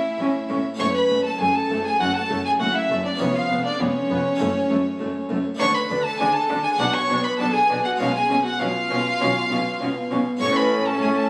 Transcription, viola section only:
0, 0, Header, 1, 2, 480
1, 0, Start_track
1, 0, Tempo, 601805
1, 632, Time_signature, 4, 2, 24, 8
1, 9009, End_track
2, 0, Start_track
2, 0, Title_t, "Viola section"
2, 0, Program_c, 0, 48
2, 156, Note_on_c, 0, 61, 75
2, 219, Note_off_c, 0, 61, 0
2, 393, Note_on_c, 0, 61, 68
2, 456, Note_off_c, 0, 61, 0
2, 635, Note_on_c, 0, 57, 72
2, 699, Note_off_c, 0, 57, 0
2, 879, Note_on_c, 0, 57, 59
2, 942, Note_off_c, 0, 57, 0
2, 1115, Note_on_c, 0, 57, 73
2, 1179, Note_off_c, 0, 57, 0
2, 1362, Note_on_c, 0, 57, 75
2, 1426, Note_off_c, 0, 57, 0
2, 1598, Note_on_c, 0, 57, 76
2, 1661, Note_off_c, 0, 57, 0
2, 1834, Note_on_c, 0, 57, 75
2, 1898, Note_off_c, 0, 57, 0
2, 2070, Note_on_c, 0, 57, 66
2, 2134, Note_off_c, 0, 57, 0
2, 2315, Note_on_c, 0, 57, 72
2, 2379, Note_off_c, 0, 57, 0
2, 2552, Note_on_c, 0, 59, 71
2, 2616, Note_off_c, 0, 59, 0
2, 2790, Note_on_c, 0, 59, 67
2, 2854, Note_off_c, 0, 59, 0
2, 3034, Note_on_c, 0, 59, 80
2, 3097, Note_off_c, 0, 59, 0
2, 3274, Note_on_c, 0, 59, 76
2, 3338, Note_off_c, 0, 59, 0
2, 3511, Note_on_c, 0, 57, 81
2, 3575, Note_off_c, 0, 57, 0
2, 3748, Note_on_c, 0, 57, 74
2, 3812, Note_off_c, 0, 57, 0
2, 3986, Note_on_c, 0, 57, 74
2, 4050, Note_off_c, 0, 57, 0
2, 4222, Note_on_c, 0, 57, 74
2, 4285, Note_off_c, 0, 57, 0
2, 4463, Note_on_c, 0, 62, 81
2, 4527, Note_off_c, 0, 62, 0
2, 4707, Note_on_c, 0, 62, 65
2, 4771, Note_off_c, 0, 62, 0
2, 4947, Note_on_c, 0, 62, 83
2, 5011, Note_off_c, 0, 62, 0
2, 5181, Note_on_c, 0, 62, 84
2, 5245, Note_off_c, 0, 62, 0
2, 5419, Note_on_c, 0, 62, 86
2, 5483, Note_off_c, 0, 62, 0
2, 5661, Note_on_c, 0, 62, 73
2, 5725, Note_off_c, 0, 62, 0
2, 5898, Note_on_c, 0, 62, 79
2, 5962, Note_off_c, 0, 62, 0
2, 6140, Note_on_c, 0, 62, 71
2, 6204, Note_off_c, 0, 62, 0
2, 6376, Note_on_c, 0, 61, 77
2, 6440, Note_off_c, 0, 61, 0
2, 6616, Note_on_c, 0, 61, 70
2, 6680, Note_off_c, 0, 61, 0
2, 6856, Note_on_c, 0, 61, 77
2, 6920, Note_off_c, 0, 61, 0
2, 7099, Note_on_c, 0, 61, 87
2, 7163, Note_off_c, 0, 61, 0
2, 7341, Note_on_c, 0, 61, 86
2, 7405, Note_off_c, 0, 61, 0
2, 7581, Note_on_c, 0, 61, 71
2, 7645, Note_off_c, 0, 61, 0
2, 7818, Note_on_c, 0, 61, 68
2, 7882, Note_off_c, 0, 61, 0
2, 8065, Note_on_c, 0, 61, 70
2, 8129, Note_off_c, 0, 61, 0
2, 8308, Note_on_c, 0, 61, 84
2, 9009, Note_off_c, 0, 61, 0
2, 9009, End_track
0, 0, End_of_file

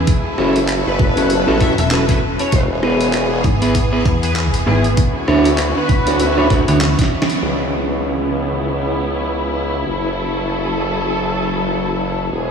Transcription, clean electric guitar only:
0, 0, Header, 1, 2, 480
1, 0, Start_track
1, 0, Tempo, 612245
1, 60, Time_signature, 4, 2, 24, 8
1, 9807, End_track
2, 0, Start_track
2, 0, Title_t, "Clean electric guitar"
2, 0, Program_c, 0, 27
2, 298, Note_on_c, 0, 61, 98
2, 299, Note_on_c, 0, 66, 89
2, 301, Note_on_c, 0, 69, 110
2, 302, Note_on_c, 0, 64, 86
2, 455, Note_off_c, 0, 66, 0
2, 455, Note_off_c, 0, 69, 0
2, 456, Note_off_c, 0, 61, 0
2, 456, Note_off_c, 0, 64, 0
2, 916, Note_on_c, 0, 61, 82
2, 919, Note_on_c, 0, 66, 75
2, 923, Note_on_c, 0, 69, 88
2, 926, Note_on_c, 0, 64, 73
2, 1043, Note_off_c, 0, 64, 0
2, 1043, Note_off_c, 0, 69, 0
2, 1044, Note_off_c, 0, 61, 0
2, 1044, Note_off_c, 0, 66, 0
2, 1153, Note_on_c, 0, 61, 99
2, 1156, Note_on_c, 0, 66, 87
2, 1159, Note_on_c, 0, 69, 111
2, 1161, Note_on_c, 0, 64, 91
2, 1243, Note_off_c, 0, 61, 0
2, 1243, Note_off_c, 0, 64, 0
2, 1243, Note_off_c, 0, 66, 0
2, 1243, Note_off_c, 0, 69, 0
2, 1256, Note_on_c, 0, 61, 95
2, 1257, Note_on_c, 0, 66, 86
2, 1259, Note_on_c, 0, 69, 108
2, 1260, Note_on_c, 0, 64, 88
2, 1360, Note_off_c, 0, 61, 0
2, 1360, Note_off_c, 0, 64, 0
2, 1360, Note_off_c, 0, 66, 0
2, 1360, Note_off_c, 0, 69, 0
2, 1495, Note_on_c, 0, 61, 86
2, 1499, Note_on_c, 0, 66, 79
2, 1502, Note_on_c, 0, 69, 98
2, 1505, Note_on_c, 0, 64, 79
2, 1604, Note_off_c, 0, 61, 0
2, 1604, Note_off_c, 0, 64, 0
2, 1605, Note_off_c, 0, 66, 0
2, 1605, Note_off_c, 0, 69, 0
2, 1636, Note_on_c, 0, 61, 91
2, 1636, Note_on_c, 0, 66, 80
2, 1637, Note_on_c, 0, 64, 80
2, 1637, Note_on_c, 0, 69, 100
2, 1711, Note_off_c, 0, 61, 0
2, 1711, Note_off_c, 0, 64, 0
2, 1711, Note_off_c, 0, 66, 0
2, 1711, Note_off_c, 0, 69, 0
2, 2216, Note_on_c, 0, 59, 77
2, 2220, Note_on_c, 0, 68, 75
2, 2222, Note_on_c, 0, 71, 92
2, 2224, Note_on_c, 0, 64, 72
2, 2804, Note_off_c, 0, 59, 0
2, 2805, Note_off_c, 0, 64, 0
2, 2805, Note_off_c, 0, 68, 0
2, 2805, Note_off_c, 0, 71, 0
2, 2837, Note_on_c, 0, 59, 100
2, 2838, Note_on_c, 0, 68, 96
2, 2838, Note_on_c, 0, 71, 113
2, 2840, Note_on_c, 0, 64, 94
2, 2963, Note_off_c, 0, 59, 0
2, 2963, Note_off_c, 0, 64, 0
2, 2963, Note_off_c, 0, 68, 0
2, 2963, Note_off_c, 0, 71, 0
2, 3077, Note_on_c, 0, 59, 91
2, 3077, Note_on_c, 0, 68, 85
2, 3078, Note_on_c, 0, 71, 103
2, 3079, Note_on_c, 0, 64, 85
2, 3152, Note_off_c, 0, 59, 0
2, 3152, Note_off_c, 0, 64, 0
2, 3152, Note_off_c, 0, 68, 0
2, 3152, Note_off_c, 0, 71, 0
2, 3654, Note_on_c, 0, 59, 91
2, 3658, Note_on_c, 0, 68, 80
2, 3662, Note_on_c, 0, 71, 96
2, 3666, Note_on_c, 0, 64, 83
2, 3814, Note_off_c, 0, 64, 0
2, 3814, Note_off_c, 0, 68, 0
2, 3814, Note_off_c, 0, 71, 0
2, 3815, Note_off_c, 0, 59, 0
2, 4137, Note_on_c, 0, 62, 96
2, 4139, Note_on_c, 0, 66, 89
2, 4139, Note_on_c, 0, 73, 109
2, 4140, Note_on_c, 0, 64, 89
2, 4295, Note_off_c, 0, 62, 0
2, 4295, Note_off_c, 0, 64, 0
2, 4295, Note_off_c, 0, 66, 0
2, 4295, Note_off_c, 0, 73, 0
2, 4756, Note_on_c, 0, 62, 84
2, 4758, Note_on_c, 0, 66, 73
2, 4759, Note_on_c, 0, 73, 89
2, 4760, Note_on_c, 0, 64, 77
2, 4883, Note_off_c, 0, 62, 0
2, 4883, Note_off_c, 0, 64, 0
2, 4883, Note_off_c, 0, 66, 0
2, 4883, Note_off_c, 0, 73, 0
2, 4995, Note_on_c, 0, 62, 97
2, 4997, Note_on_c, 0, 66, 88
2, 5000, Note_on_c, 0, 73, 106
2, 5003, Note_on_c, 0, 64, 89
2, 5078, Note_off_c, 0, 73, 0
2, 5079, Note_off_c, 0, 62, 0
2, 5079, Note_off_c, 0, 64, 0
2, 5079, Note_off_c, 0, 66, 0
2, 5095, Note_on_c, 0, 62, 90
2, 5099, Note_on_c, 0, 66, 82
2, 5102, Note_on_c, 0, 74, 97
2, 5105, Note_on_c, 0, 64, 84
2, 5200, Note_off_c, 0, 62, 0
2, 5200, Note_off_c, 0, 64, 0
2, 5200, Note_off_c, 0, 66, 0
2, 5200, Note_off_c, 0, 74, 0
2, 5235, Note_on_c, 0, 62, 94
2, 5238, Note_on_c, 0, 66, 88
2, 5240, Note_on_c, 0, 73, 104
2, 5243, Note_on_c, 0, 64, 83
2, 5312, Note_off_c, 0, 62, 0
2, 5312, Note_off_c, 0, 64, 0
2, 5312, Note_off_c, 0, 66, 0
2, 5312, Note_off_c, 0, 73, 0
2, 9807, End_track
0, 0, End_of_file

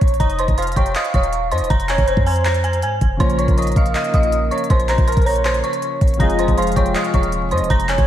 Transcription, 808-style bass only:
0, 0, Header, 1, 2, 480
1, 0, Start_track
1, 0, Key_signature, -5, "minor"
1, 0, Tempo, 375000
1, 257, Time_signature, 4, 2, 24, 8
1, 10319, End_track
2, 0, Start_track
2, 0, Title_t, "808-style bass"
2, 0, Program_c, 0, 38
2, 18, Note_on_c, 0, 34, 109
2, 248, Note_off_c, 0, 34, 0
2, 257, Note_on_c, 0, 29, 115
2, 602, Note_off_c, 0, 29, 0
2, 617, Note_on_c, 0, 29, 101
2, 962, Note_off_c, 0, 29, 0
2, 978, Note_on_c, 0, 29, 101
2, 1208, Note_off_c, 0, 29, 0
2, 1459, Note_on_c, 0, 27, 112
2, 1937, Note_on_c, 0, 41, 101
2, 1956, Note_off_c, 0, 27, 0
2, 2056, Note_on_c, 0, 27, 101
2, 2075, Note_off_c, 0, 41, 0
2, 2170, Note_off_c, 0, 27, 0
2, 2178, Note_on_c, 0, 29, 111
2, 2523, Note_off_c, 0, 29, 0
2, 2537, Note_on_c, 0, 29, 106
2, 2767, Note_off_c, 0, 29, 0
2, 2778, Note_on_c, 0, 41, 104
2, 3617, Note_on_c, 0, 44, 100
2, 3636, Note_off_c, 0, 41, 0
2, 3845, Note_off_c, 0, 44, 0
2, 3857, Note_on_c, 0, 29, 108
2, 4087, Note_off_c, 0, 29, 0
2, 4097, Note_on_c, 0, 34, 112
2, 4442, Note_off_c, 0, 34, 0
2, 4457, Note_on_c, 0, 34, 102
2, 4802, Note_off_c, 0, 34, 0
2, 4815, Note_on_c, 0, 34, 105
2, 5047, Note_off_c, 0, 34, 0
2, 5297, Note_on_c, 0, 34, 107
2, 5758, Note_off_c, 0, 34, 0
2, 6016, Note_on_c, 0, 34, 113
2, 6362, Note_off_c, 0, 34, 0
2, 6376, Note_on_c, 0, 34, 105
2, 6607, Note_off_c, 0, 34, 0
2, 6616, Note_on_c, 0, 34, 99
2, 7192, Note_off_c, 0, 34, 0
2, 7697, Note_on_c, 0, 34, 110
2, 7927, Note_off_c, 0, 34, 0
2, 7936, Note_on_c, 0, 29, 116
2, 8282, Note_off_c, 0, 29, 0
2, 8296, Note_on_c, 0, 29, 105
2, 8642, Note_off_c, 0, 29, 0
2, 8656, Note_on_c, 0, 29, 105
2, 8887, Note_off_c, 0, 29, 0
2, 9138, Note_on_c, 0, 27, 112
2, 9619, Note_on_c, 0, 41, 105
2, 9638, Note_off_c, 0, 27, 0
2, 9736, Note_on_c, 0, 27, 98
2, 9756, Note_off_c, 0, 41, 0
2, 9851, Note_off_c, 0, 27, 0
2, 9857, Note_on_c, 0, 29, 109
2, 10203, Note_off_c, 0, 29, 0
2, 10217, Note_on_c, 0, 29, 105
2, 10319, Note_off_c, 0, 29, 0
2, 10319, End_track
0, 0, End_of_file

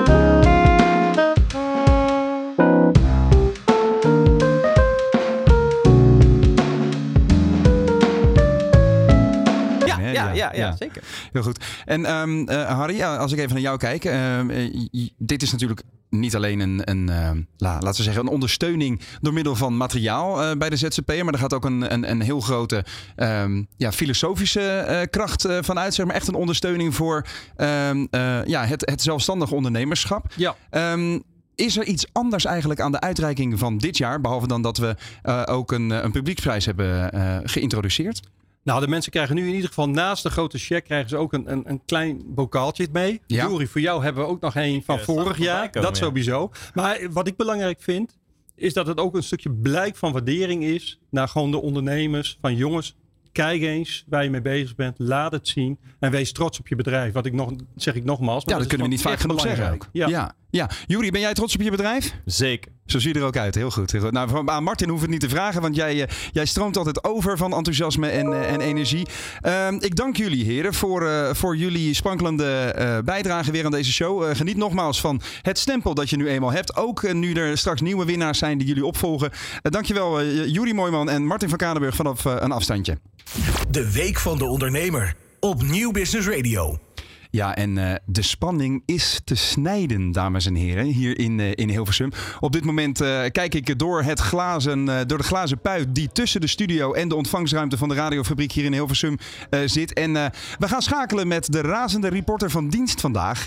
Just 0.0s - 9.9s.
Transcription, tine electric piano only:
0, 0, Header, 1, 2, 480
1, 0, Start_track
1, 0, Tempo, 722892
1, 43, Time_signature, 4, 2, 24, 8
1, 6551, End_track
2, 0, Start_track
2, 0, Title_t, "Tine electric piano"
2, 0, Program_c, 0, 4
2, 43, Note_on_c, 0, 53, 67
2, 45, Note_on_c, 0, 59, 62
2, 48, Note_on_c, 0, 61, 64
2, 54, Note_on_c, 0, 63, 67
2, 56, Note_on_c, 0, 67, 66
2, 97, Note_on_c, 0, 68, 86
2, 103, Note_off_c, 0, 67, 0
2, 758, Note_off_c, 0, 53, 0
2, 759, Note_off_c, 0, 59, 0
2, 760, Note_off_c, 0, 61, 0
2, 764, Note_off_c, 0, 63, 0
2, 785, Note_off_c, 0, 68, 0
2, 1718, Note_on_c, 0, 53, 92
2, 1719, Note_on_c, 0, 59, 82
2, 1722, Note_on_c, 0, 61, 86
2, 1724, Note_on_c, 0, 63, 92
2, 1726, Note_on_c, 0, 71, 111
2, 1913, Note_off_c, 0, 53, 0
2, 1913, Note_off_c, 0, 59, 0
2, 1915, Note_off_c, 0, 61, 0
2, 1916, Note_off_c, 0, 63, 0
2, 1917, Note_off_c, 0, 71, 0
2, 2203, Note_on_c, 0, 67, 73
2, 2311, Note_off_c, 0, 67, 0
2, 2442, Note_on_c, 0, 69, 96
2, 2682, Note_on_c, 0, 51, 55
2, 2688, Note_on_c, 0, 58, 54
2, 2690, Note_off_c, 0, 69, 0
2, 2690, Note_on_c, 0, 62, 56
2, 2692, Note_on_c, 0, 70, 88
2, 2933, Note_on_c, 0, 72, 96
2, 2935, Note_off_c, 0, 70, 0
2, 3022, Note_off_c, 0, 51, 0
2, 3025, Note_off_c, 0, 58, 0
2, 3027, Note_off_c, 0, 62, 0
2, 3079, Note_off_c, 0, 72, 0
2, 3080, Note_on_c, 0, 75, 95
2, 3171, Note_off_c, 0, 75, 0
2, 3175, Note_on_c, 0, 72, 90
2, 3622, Note_off_c, 0, 72, 0
2, 3651, Note_on_c, 0, 70, 97
2, 3881, Note_on_c, 0, 50, 58
2, 3883, Note_on_c, 0, 57, 49
2, 3887, Note_on_c, 0, 61, 60
2, 3890, Note_on_c, 0, 66, 79
2, 3894, Note_off_c, 0, 70, 0
2, 4580, Note_off_c, 0, 66, 0
2, 4816, Note_off_c, 0, 50, 0
2, 4817, Note_off_c, 0, 57, 0
2, 4819, Note_off_c, 0, 61, 0
2, 4835, Note_on_c, 0, 54, 47
2, 4839, Note_on_c, 0, 56, 48
2, 4845, Note_on_c, 0, 62, 55
2, 5081, Note_on_c, 0, 71, 76
2, 5233, Note_on_c, 0, 70, 82
2, 5234, Note_off_c, 0, 71, 0
2, 5562, Note_on_c, 0, 74, 94
2, 5575, Note_off_c, 0, 70, 0
2, 5773, Note_off_c, 0, 54, 0
2, 5775, Note_off_c, 0, 56, 0
2, 5777, Note_off_c, 0, 62, 0
2, 5796, Note_on_c, 0, 73, 90
2, 5810, Note_off_c, 0, 74, 0
2, 6030, Note_on_c, 0, 56, 57
2, 6035, Note_on_c, 0, 76, 103
2, 6036, Note_on_c, 0, 59, 49
2, 6037, Note_on_c, 0, 61, 68
2, 6047, Note_off_c, 0, 73, 0
2, 6493, Note_off_c, 0, 76, 0
2, 6518, Note_on_c, 0, 73, 89
2, 6551, Note_off_c, 0, 56, 0
2, 6551, Note_off_c, 0, 59, 0
2, 6551, Note_off_c, 0, 61, 0
2, 6551, Note_off_c, 0, 73, 0
2, 6551, End_track
0, 0, End_of_file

